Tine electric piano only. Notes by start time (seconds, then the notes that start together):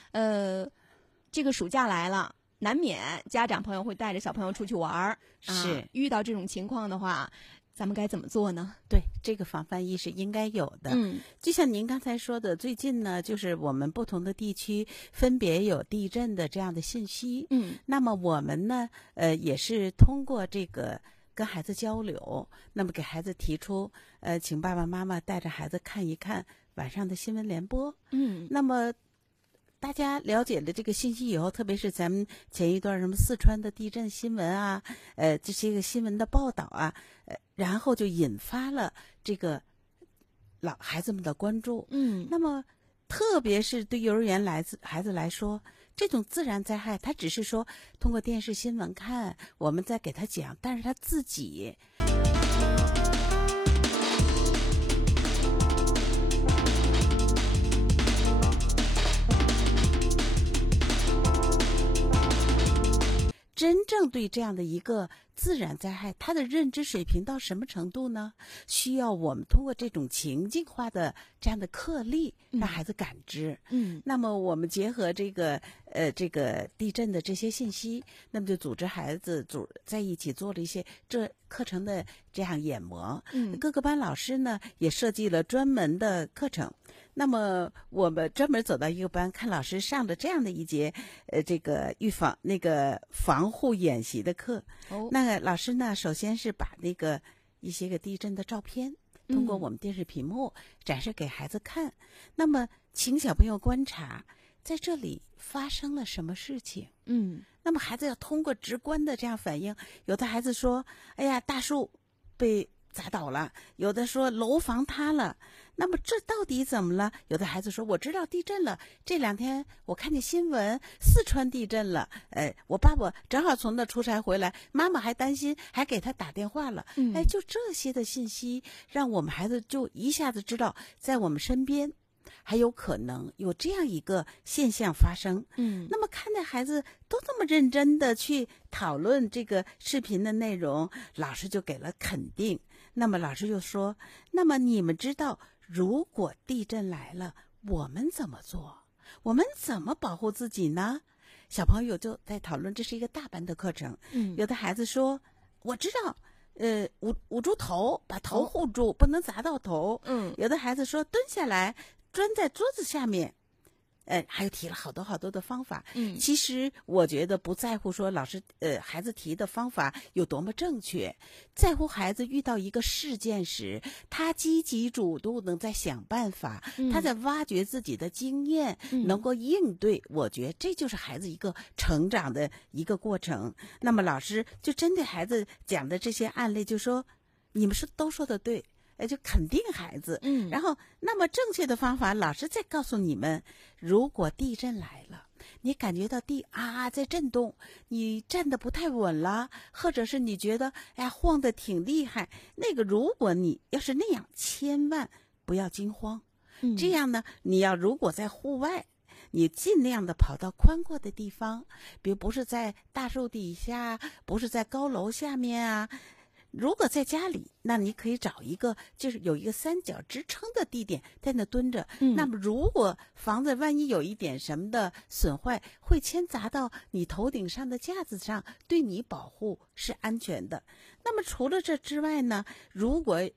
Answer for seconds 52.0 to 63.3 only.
Already playing: A#3 D4 F4 A4
52.59 A#3 D4 F4 A4
52.77 A#3 D4 F4 G4
53.92 A#3 D4 E4 A4
54.17 C4 E4 F4
54.22 A4
55.41 C4 E4 F4 A4
55.59 C4 E4 F4 A4
56.46 C4 E4 F4
56.51 A4
56.99 A#3 D4 F4
57.05 A4
58.24 A#3 D4 F4 A4
58.41 A#3 D4 F4 G4
59.29 A#3 D4 F4
59.34 G4
59.81 C4 E4 F4
59.86 A4
61.06 C4 E4 F4 A4
61.24 C4 E4 F4 A4
62.11 C4 E4 F4
62.16 A4
62.64 A#3 D4 F4
62.69 A4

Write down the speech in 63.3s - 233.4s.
真正对这样的一个自然灾害，他的认知水平到什么程度呢？需要我们通过这种情境化的这样的课例，让孩子感知。嗯那么我们结合这个呃这个地震的这些信息，那么就组织孩子组在一起做了一些这课程的这样演模。嗯各个班老师呢也设计了专门的课程。那么我们专门走到一个班，看老师上的这样的一节呃这个预防那个防护演习的课。哦那个老师呢，首先是把那个一些个地震的照片，通过嗯我们电视屏幕展示给孩子看。那么，请小朋友观察，在这里发生了什么事情。嗯那么，孩子要通过直观的这样反应。有的孩子说：“哎呀，大树被砸倒了。”有的说楼房塌了。那么这到底怎么了？有的孩子说：“我知道地震了。这两天我看见新闻，四川地震了。呃，我爸爸正好从那出差回来，妈妈还担心，还给他打电话了。嗯哎，就这些的信息，让我们孩子就一下子知道，在我们身边还有可能有这样一个现象发生。嗯那么看着孩子都这么认真的去讨论这个视频的内容，老师就给了肯定。那么老师就说：“那么你们知道，如果地震来了，我们怎么做？我们怎么保护自己呢？”小朋友就在讨论，这是一个大班的课程。嗯有的孩子说：“我知道，呃，捂捂住头，把头护住，不能砸到头。”嗯有的孩子说蹲下来，钻在桌子下面，呃，还有提了好多好多的方法。嗯其实我觉得不在乎说老师呃孩子提的方法有多么正确，在乎孩子遇到一个事件时，他积极主动的在想办法，他在挖掘自己的经验，能够应对。我觉得这就是孩子一个成长的一个过程。那么老师就针对孩子讲的这些案例，就说你们说都说的对。呃，就肯定孩子，嗯然后那么正确的方法，老师再告诉你们，如果地震来了，你感觉到地啊在震动，你站的不太稳了，或者是你觉得哎呀晃的挺厉害，那个如果你要是那样，千万不要惊慌。嗯这样呢，你要如果在户外，你尽量的跑到宽阔的地方，比如不是在大树底下，不是在高楼下面啊。如果在家里，那你可以找一个就是有一个三角支撑的地点，在那蹲着。嗯那么，如果房子万一有一点什么的损坏，会牵砸到你头顶上的架子上，对你保护是安全的。那么，除了这之外呢，如果